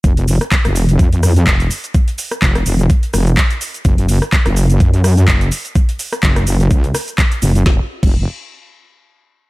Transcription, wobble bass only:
X:1
M:4/4
L:1/16
Q:"Swing 16ths" 1/4=126
K:Gblyd
V:1 name="Wobble bass" clef=bass
F,,,3 z2 F,,,3 F,,4 F,,,2 z2 | z4 F,,,2 F,,,2 z2 F,,,2 z4 | G,,,3 z2 G,,,3 G,,4 G,,,2 z2 | z4 G,,,2 G,,,2 D,,2 z4 G,,,2 |
F,,, z2 F,,,2 z8 z3 |]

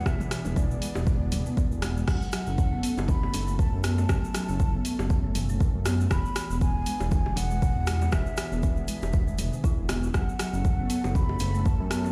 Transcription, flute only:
X:1
M:4/4
L:1/8
Q:"Swing 16ths" 1/4=119
K:F#m
V:1 name="Flute"
e2 d4- d z | f4 b2 a a- | a4- a z3 | b2 g2 g f3 |
e2 e4- e z | f4 b2 a a |]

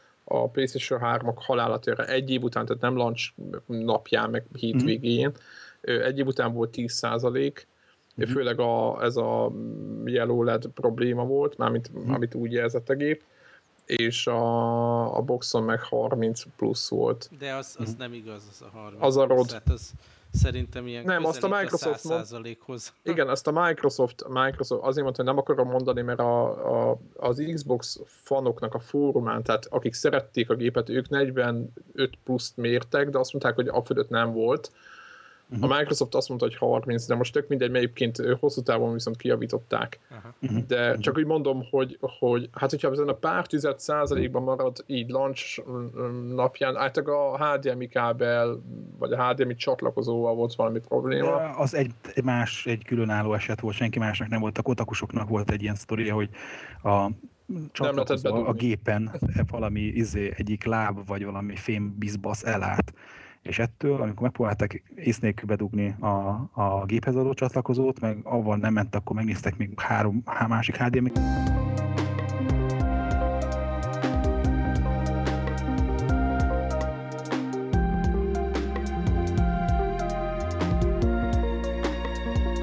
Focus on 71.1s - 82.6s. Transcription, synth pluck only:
X:1
M:4/4
L:1/8
Q:1/4=146
K:Cphr
V:1 name="Synth pluck"
C C c e3 C G | C C c e3 C G | C C c e3 C G | C C c e3 C G |
F, F, G f3 F, F | F, F, G f3 F, F | B, B, B d3 B, F |]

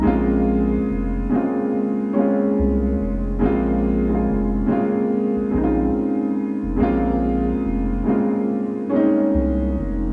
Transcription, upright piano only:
X:1
M:4/4
L:1/16
Q:"Swing 16ths" 1/4=71
K:Bbm
V:1 name="Upright piano"
[D,A,B,CF]4- [D,A,B,CF] z [D,A,B,CF]3 z [A,B,CDF]4- [A,B,CDF] z | [D,A,B,CF]2 z [D,A,B,CF]2 z [D,A,B,CF]3 z [D,A,B,CEF]4- [D,A,B,CEF] z | [D,A,B,CF]4- [D,A,B,CF] z [D,A,B,CF]3 z [A,B,CDE]4- [A,B,CDE] z |]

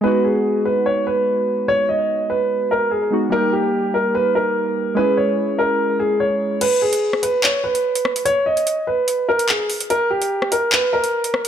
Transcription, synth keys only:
X:1
M:4/4
L:1/8
Q:1/4=146
K:G#m
V:1 name="Synth keys"
[G,B,DF]8- | [G,B,DF]6- [G,B,DF] [G,B,DF] | [=G,A,D=G]8 | [G,CEG]8 |
z8 | z8 | z8 |]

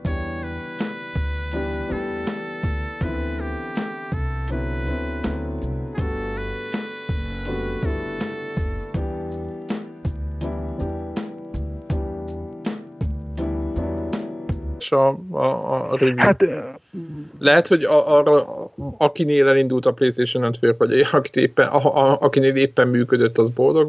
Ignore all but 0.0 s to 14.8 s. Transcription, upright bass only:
X:1
M:4/4
L:1/16
Q:"Swing 16ths" 1/4=81
K:Em
V:1 name="Upright bass" clef=bass
E,,3 z3 D,,4 E,,2 z2 D,, z | D,,3 z3 C,,4 D,,2 D,,2 C,, z | G,,,3 z3 F,,,4 G,,,2 z2 F,,, z | E,,3 z3 D,,4 E,,2 z2 D,, z |
E,,3 z3 D,,4 E,,2 z2 D,, z |]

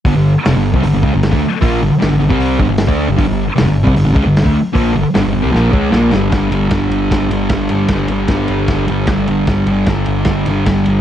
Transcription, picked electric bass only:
X:1
M:4/4
L:1/16
Q:1/4=153
K:Gm
V:1 name="Picked electric bass" clef=bass
G,,, G,,,2 z F,,, G,,,2 C,, G,,, G,,, ^C,, G,,,2 D,, z2 | B,,,2 G,,, z G,,, G,,, G,,, C,,3 G,,, G,,,2 D,,2 G,,, | G,,, G,,,2 z F,,, G,,,2 C,, G,,, G,,, ^C,, G,,,2 D,, z2 | B,,,2 G,,, z G,,, G,,, G,,, C,, B,,,2 ^C,,2 B,,,2 G,,,2 |
z2 G,,,2 G,,,2 G,,,2 G,,,2 G,,,2 G,,,2 G,,,2 | G,,,2 G,,,2 G,,,2 G,,,2 G,,,2 G,,,2 G,,,2 G,,,2 | G,,,2 G,,,2 G,,,2 G,,,2 G,,,2 G,,,2 G,,,2 G,,,2 |]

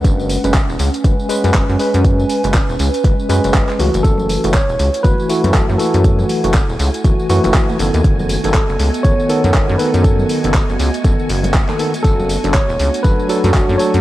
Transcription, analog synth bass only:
X:1
M:4/4
L:1/16
Q:"Swing 16ths" 1/4=120
K:A
V:1 name="Analog synth bass" clef=bass
F,,,3 F,,, z E,,, C,, z F,,, z2 F,, F,,, F,, z F,,- | F,,2 z F,,, z E,,, C,, z F,,, z F,, F,,, F,,, z C,, F,,, | F,,,3 F,,, z E,,, C,, z F,,, z2 F,, F,,, F,, z F,,- | F,,2 z F,,, z E,,, C,, z F,,, z F,, F,,, z2 F,,, ^D,, |
F,,,3 F,,, z F,,, C,, z F,,, z2 F,, F,,, F,, z F,,- | F,,2 z F,,, z F,,, C,, z F,,, z F,,,3 z3 | F,,,3 F,,, z E,,, C,, z F,,, z2 F,, F,,, F,, z F,, |]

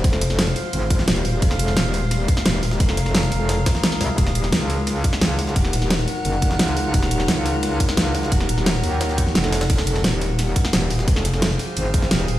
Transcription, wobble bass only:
X:1
M:4/4
L:1/8
Q:1/4=174
K:Fphr
V:1 name="Wobble bass" clef=bass
F,,,3 z A,,,2 E,,,2 | F,,,2 E,,,3 z E,,,2 | F,,,3 F,,,2 z2 C,, | E,,,2 D,,3 z D,,2 |
E,,,3 z G,,,2 D,,2 | E,,,2 D,,3 z D,,2 | E,,,3 E,,3 F,,,2 | F,,,2 E,,,3 z E,,,2 |
F,,,3 z A,,,2 E,,,2 |]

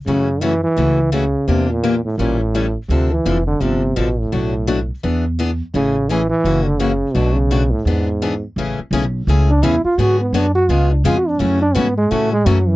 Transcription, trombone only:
X:1
M:4/4
L:1/8
Q:"Swing" 1/4=169
K:A
V:1 name="Trombone" clef=bass
C,2 E, E,3 C,2 | =C, _B,,2 A,, B,, A,,2 z | =C, E,2 D, C,2 B,, A,,- | A,,3 z4 z |
C,2 E, E,2 D, C,2 | B,, C,2 A,, G,,3 z | z4 z D E =F | F B, D F ^E D (3E F D |
C D B, G, A, G, F, E, |]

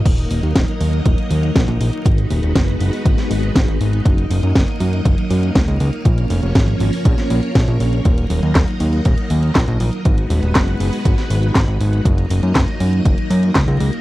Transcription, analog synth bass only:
X:1
M:4/4
L:1/16
Q:1/4=120
K:Ebm
V:1 name="Analog synth bass" clef=bass
E,,,2 E,,, E,, E,,, z E,,2 E,,, z E,,2 B,,, B,,, B,,, z | A,,,2 E,,, E,,, G,,,2 G,,, z A,,, z A,,,2 A,,, A,,, A,,,2 | G,,,2 G,,, G,, G,,, z G,,2 G,,, z G,,2 D,, D,, D,, z | B,,,2 F,,, F,,, A,,,2 A,,, z B,,, z B,,, z B,,, B,,, B,,,2 |
E,,,2 E,,, E,, E,,, z E,,2 E,,, z E,,2 B,,, B,,, B,,, z | A,,,2 E,,, E,,, G,,,2 G,,, z A,,, z A,,,2 A,,, A,,, A,,,2 | G,,,2 G,,, G,, G,,, z G,,2 G,,, z G,,2 D,, D,, D,, z |]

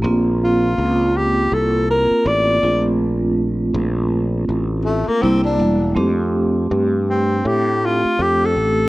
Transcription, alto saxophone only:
X:1
M:4/4
L:1/16
Q:"Swing 16ths" 1/4=81
K:F
V:1 name="Alto saxophone"
z2 F4 G2 A2 B2 d3 z | z16 | z6 C2 G2 F2 G A3 |]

